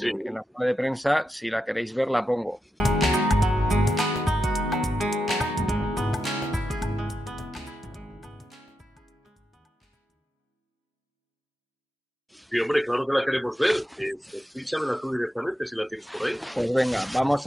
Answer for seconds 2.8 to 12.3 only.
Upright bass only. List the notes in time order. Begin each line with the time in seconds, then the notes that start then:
Already playing: F#1
3.02 C#2
3.31 G#1
3.71 G#1
4.27 G#2
4.83 G#1
5.57 F#1
5.68 G#1
5.97 G#1
6.53 G#2
6.82 G#1
7.27 F#1
7.55 C#2
7.84 G#1
8.23 G#1
8.80 G#2
9.36 G#1
9.53 D#2
9.81 F#1
10.09 D#2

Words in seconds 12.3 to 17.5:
Sí, hombre, claro que la queremos ver. Eh, píchamela tú directamente si la tienes por ahí. Pues venga, vamos